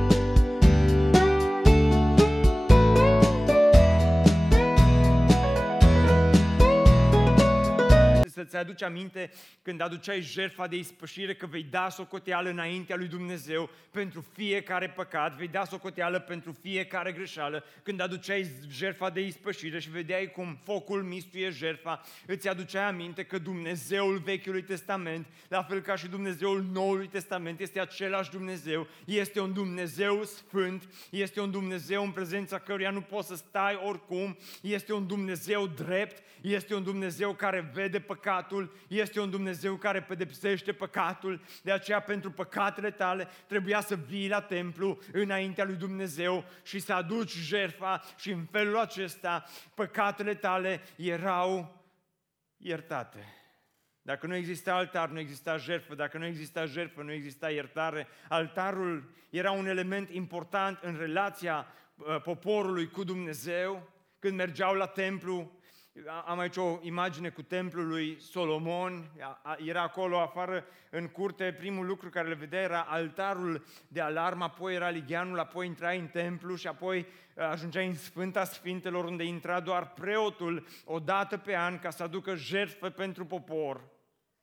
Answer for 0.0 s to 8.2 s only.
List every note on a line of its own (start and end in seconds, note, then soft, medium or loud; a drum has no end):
0.00 0.40 G1 medium
0.00 0.10 D4 medium
0.00 1.11 B4 medium
0.10 0.61 G3 soft
0.10 0.62 B3 soft
0.10 0.63 D4 medium
0.10 0.63 G4 medium
0.10 snare medium
0.10 closed hi-hat medium
0.36 kick medium
0.36 closed hi-hat medium
0.62 1.44 D2 medium
0.62 1.14 G2 medium
0.62 1.14 D3 medium
0.62 1.12 G3 medium
0.62 1.13 B3 medium
0.62 1.15 D4 medium
0.62 1.15 G4 medium
0.62 kick medium
0.62 closed hi-hat medium
0.88 closed hi-hat medium
1.13 1.65 G3 medium
1.13 1.65 B3 medium
1.13 1.65 D4 medium
1.13 1.68 G4 medium
1.13 1.67 G4 medium
1.13 snare loud
1.13 closed hi-hat medium
1.40 closed hi-hat medium
1.65 2.47 D2 medium
1.65 1.92 D3 medium
1.65 1.92 A3 medium
1.65 1.91 D4 medium
1.65 1.90 F#4 medium
1.65 2.18 A4 medium
1.65 kick loud
1.65 closed hi-hat medium
1.91 2.17 A3 soft
1.91 2.18 D4 soft
1.91 2.18 F#4 medium
1.91 closed hi-hat medium
2.17 2.44 D3 medium
2.17 2.44 A3 medium
2.17 2.44 D4 medium
2.17 2.42 F#4 medium
2.17 2.67 A4 medium
2.17 snare loud
2.17 closed hi-hat medium
2.43 2.69 A3 soft
2.43 2.70 D4 soft
2.43 2.70 F#4 soft
2.43 kick medium
2.43 closed hi-hat medium
2.69 3.51 A1 medium
2.69 3.19 D3 medium
2.69 3.20 A3 medium
2.69 3.21 D4 medium
2.69 3.22 F#4 medium
2.69 2.95 B4 medium
2.69 kick loud
2.69 closed hi-hat medium
2.96 3.48 C#5 medium
2.96 closed hi-hat medium
3.20 3.47 D3 soft
3.20 3.48 A3 medium
3.20 3.47 D4 medium
3.20 3.45 F#4 medium
3.20 snare loud
3.20 closed hi-hat medium
3.46 3.73 A3 soft
3.46 3.74 D4 soft
3.46 3.73 F#4 soft
3.46 3.74 D5 medium
3.46 closed hi-hat medium
3.72 3.99 E2 medium
3.72 4.55 E2 medium
3.72 4.00 B2 medium
3.72 4.00 E3 medium
3.72 3.99 G#3 medium
3.72 3.98 B3 medium
3.72 3.97 E4 medium
3.72 4.54 E5 medium
3.72 kick loud
3.72 closed hi-hat medium
3.98 4.23 E3 soft
3.98 4.24 G#3 soft
3.98 4.25 B3 medium
3.98 4.25 E4 soft
3.98 closed hi-hat medium
4.24 4.51 E3 medium
4.24 4.52 G#3 medium
4.24 4.51 B3 soft
4.24 4.49 E4 medium
4.24 snare loud
4.24 closed hi-hat medium
4.51 4.76 E3 soft
4.51 4.77 G#3 soft
4.51 4.77 B3 soft
4.51 4.77 E4 soft
4.51 5.26 B4 medium
4.51 kick medium
4.51 closed hi-hat medium
4.76 5.59 B1 medium
4.76 5.29 E2 medium
4.76 5.29 B2 medium
4.76 5.27 E3 medium
4.76 5.28 G#3 medium
4.76 5.29 B3 medium
4.76 5.30 E4 medium
4.76 kick loud
4.76 closed hi-hat medium
5.04 closed hi-hat medium
5.28 5.80 E3 medium
5.28 5.81 G#3 medium
5.28 5.82 B3 medium
5.28 5.81 E4 medium
5.28 5.42 F#5 medium
5.28 snare medium
5.28 closed hi-hat medium
5.43 5.55 C#5 medium
5.56 5.68 B4 medium
5.56 closed hi-hat medium
5.70 5.81 F#5 medium
5.80 6.07 E2 medium
5.80 6.63 E2 medium
5.80 6.08 B2 medium
5.80 6.08 E3 medium
5.80 6.07 G#3 loud
5.80 6.07 B3 medium
5.80 6.05 E4 loud
5.80 5.94 C#5 medium
5.80 kick loud
5.80 closed hi-hat medium
5.95 6.07 B4 medium
6.04 6.34 B3 medium
6.04 6.33 E4 medium
6.04 6.07 A#4 medium
6.08 6.32 E3 soft
6.08 6.33 G#3 medium
6.08 6.46 B4 medium
6.08 closed hi-hat medium
6.33 6.59 E3 medium
6.33 6.59 G#3 medium
6.33 6.58 B3 medium
6.33 6.57 E4 medium
6.33 snare loud
6.33 closed hi-hat medium
6.58 6.85 E3 soft
6.58 6.86 G#3 soft
6.58 6.86 B3 soft
6.58 6.85 E4 soft
6.58 7.13 C#5 medium
6.58 kick medium
6.58 closed hi-hat medium
6.85 7.67 B1 medium
6.85 7.37 E2 medium
6.85 7.38 B2 medium
6.85 7.36 E3 medium
6.85 7.37 G#3 medium
6.85 7.39 B3 medium
6.85 7.39 E4 medium
6.85 kick loud
6.85 closed hi-hat medium
7.12 7.26 G#4 medium
7.12 closed hi-hat medium
7.27 7.39 B4 medium
7.37 7.89 E3 medium
7.37 7.90 G#3 medium
7.37 7.91 B3 medium
7.37 7.91 E4 medium
7.37 7.79 C#5 medium
7.37 snare loud
7.37 closed hi-hat medium
7.64 closed hi-hat medium
7.79 7.91 B4 medium
7.89 8.23 B1 medium
7.89 8.15 B2 medium
7.89 8.16 D#3 medium
7.89 8.16 A3 medium
7.89 8.15 B3 medium
7.89 8.14 F#4 medium
7.89 8.23 D#5 medium
7.89 kick loud
7.89 closed hi-hat medium
8.15 8.23 A3 soft
8.15 8.23 B3 medium
8.15 8.23 F#4 medium
8.15 closed hi-hat medium